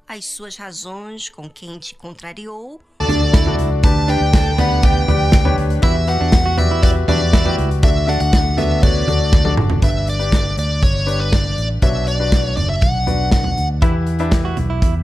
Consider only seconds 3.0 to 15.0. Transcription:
Already playing: D3 D4 F#4 A4 D5 A5
3.08 D2 D4 F#4 A4 D5, closed hi-hat, floor tom
3.33 E4, kick, snare, closed hi-hat
3.46 D4 F#4 A4 D5, floor tom
3.58 C#2, closed hi-hat
3.83 D2 D3 D4 G4 B4 D5 A5, kick, closed hi-hat
4.08 D4 G4 B4 D5 G5, closed hi-hat
4.20 D2
4.33 A4 G5 A5, kick, snare, closed hi-hat
4.58 B3 D4 G4 B4 D5 F#5 B5, closed hi-hat, floor tom
4.83 D4 G4 B4 D5 G5, kick, closed hi-hat
5.08 D2 D4 G4 B4 D5 G5, closed hi-hat, floor tom
5.32 kick, snare, closed hi-hat
5.45 D4 G4 B4 C#5, floor tom
5.58 D2, closed hi-hat
5.70 closed hi-hat
5.82 E2 E3 E4 F#4 G4 B4 E5, kick, closed hi-hat
6.07 F#4 G4 B4 E5 F#5, closed hi-hat
6.21 E2 D4
6.32 kick, snare, closed hi-hat
6.46 F#4
6.57 F#4 G4 B4 D5 E5, closed hi-hat, floor tom
6.71 E4
6.82 F#4 G4 B4 D5 E5, kick, closed hi-hat
7.08 E2 D4 F#4 G4 B4 D5 E5, closed hi-hat, floor tom
7.33 E4, kick, snare, closed hi-hat
7.45 F#4 G4 B4 G5, floor tom
7.58 C#2, closed hi-hat
7.71 closed hi-hat
7.83 D2 D3 D4 F#4 A4 D5 E5, kick, closed hi-hat
8.07 D4 F#4 A4 E5 F#5, closed hi-hat
8.20 D2 F#5, closed hi-hat
8.33 kick, snare, closed hi-hat
8.57 B3 D4 F#4 A4 E5, closed hi-hat, floor tom
8.82 D4 F#4 A4 C#5 D5, kick, closed hi-hat
9.07 D2 D4 F#4 A4 D5, closed hi-hat, floor tom
9.32 kick, snare
9.45 D4 F#4 A4 D5, high tom
9.57 F#1, mid tom
9.70 floor tom
9.82 G1 G2 D4 G4 B4 D5 E5, kick, closed hi-hat
10.07 D5, closed hi-hat
10.19 D4 G4 B4 D5, closed hi-hat
10.32 kick, snare, closed hi-hat
10.57 D2 D5, closed hi-hat
10.83 G1 C#5, kick, closed hi-hat
11.06 D4 G4 B4 D5, closed hi-hat
11.20 B4
11.32 D5, kick, snare, closed hi-hat
11.58 A1, closed hi-hat
11.82 B1 B2 D4 F#4 B4 C#5 E5, kick, closed hi-hat
12.07 D5, closed hi-hat
12.19 D4 F#4 B4 D5
12.32 kick, snare, closed hi-hat
12.57 F#1 D5, closed hi-hat, floor tom
12.69 E5
12.81 B1 F#5, kick, closed hi-hat
13.07 D4 F#4 B4 D5, closed hi-hat, floor tom
13.31 F#5, kick, snare, closed hi-hat
13.44 floor tom
13.57 D2, closed hi-hat
13.82 E2 E3 E4 G4 B4 E5, kick, closed hi-hat
14.07 closed hi-hat
14.19 D4 E4 G4 B4 E5, closed hi-hat
14.31 kick, snare, closed hi-hat
14.45 F#4
14.57 B1, closed hi-hat, floor tom
14.70 E4
14.82 E2, kick, closed hi-hat

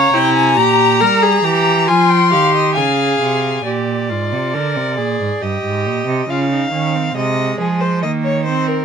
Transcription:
Already playing: C#3 C#5 F5 A#5
0.13 C3 E4 G5
0.35 G#5
0.57 A#2 G4 A#5
0.79 A#5
1.00 G3 A#4
1.22 G#4
1.44 E3 G4
1.87 F3 F4 G#5 C6
2.10 G5
2.31 D#3 G4 F5
2.55 D#5
2.75 C#3 G#4 F5 G#5
3.21 C3
3.65 A#2 G4 D5
4.09 G#2 F4
4.32 C3
4.54 D3 A#4
4.76 C3
4.98 A#2 G#4
5.21 G#2
5.41 G2 G4 D#5
5.64 G#2
5.86 A#2
6.07 C3
6.29 C#3 F4 F5
6.51 D#4
6.72 D#3 C#4
6.94 C4
7.16 C3 G#3 D#5
7.60 F3 G#4
7.81 C5
8.03 D#3 A#3 D#5
8.24 C#5
8.45 C4 C5
8.67 A#4

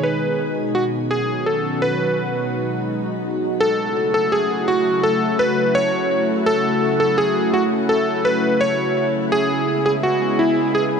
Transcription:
Already playing: B2 D#3 G#3 D#4 G#4
0.03 B4
0.75 F#3 C#4 F#4
1.11 G#4
1.46 A4
1.82 B4
2.19 G#3 D#4
3.61 C#3 F#3 A3 E4 F#4 A4
4.14 A4
4.32 G#4
4.68 F#4
5.03 A4
5.39 B4
5.75 C#5
6.46 A4
7.00 A4
7.18 G#4
7.54 F#4
7.89 A4
8.25 B4
8.61 C#5
9.32 G#3 B3 G#4
9.86 G#4
10.03 F#4
10.39 E4
10.75 G#4

